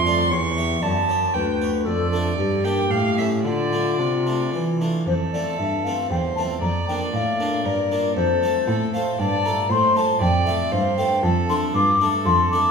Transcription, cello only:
Already playing: F2
0.31 E2
0.83 F#2
1.35 D2
1.87 F2
2.38 G2
2.90 A2
3.44 D3
3.99 C3
4.53 E3
5.06 F2
5.59 G2
6.11 E2
6.62 F2
7.13 A2
7.65 G2
8.16 F2
8.68 A2
9.19 G2
9.70 A2
10.21 F2
10.72 G2
11.24 F2
11.74 G2
12.26 F2

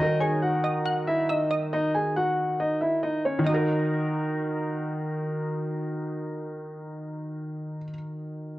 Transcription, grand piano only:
0.00 D#4 D#5
0.20 G#4 G#5
0.42 F#4 F#5
1.07 E4 E5
1.29 D#4 D#5
1.73 D#4 D#5
1.95 G#4 G#5
2.16 F#4 F#5
2.60 D#4 D#5
2.81 E4 E5
3.03 D#4 D#5
3.25 C#4 C#5
3.47 D#4

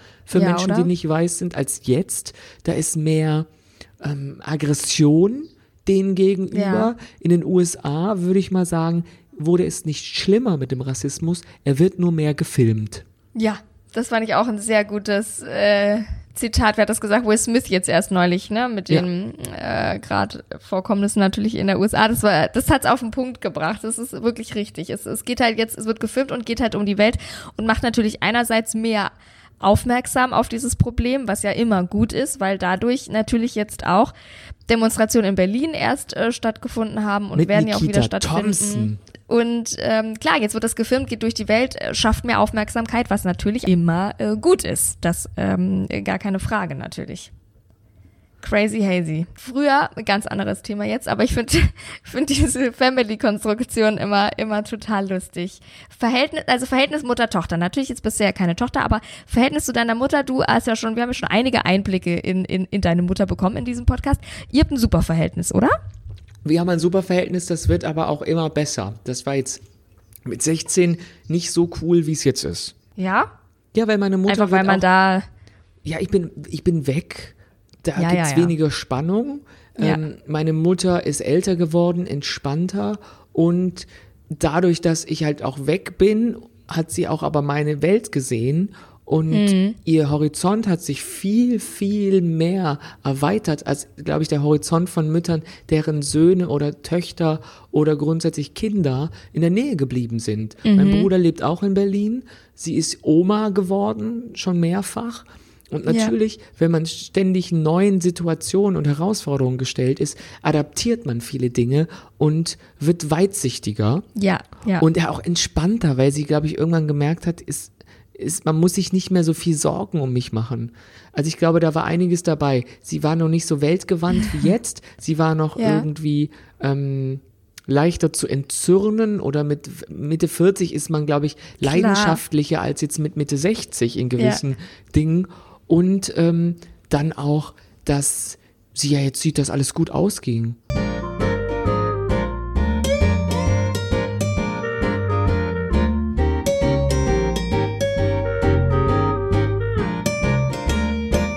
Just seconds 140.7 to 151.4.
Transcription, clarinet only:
141.03 F4
141.19 A#4
141.65 G#4
141.94 G4
142.09 F4
144.63 A#4
145.09 G#4
145.26 A#4
145.55 A#4
145.71 F4
148.25 A#4
148.70 G#4
149.15 G4
149.60 A#4

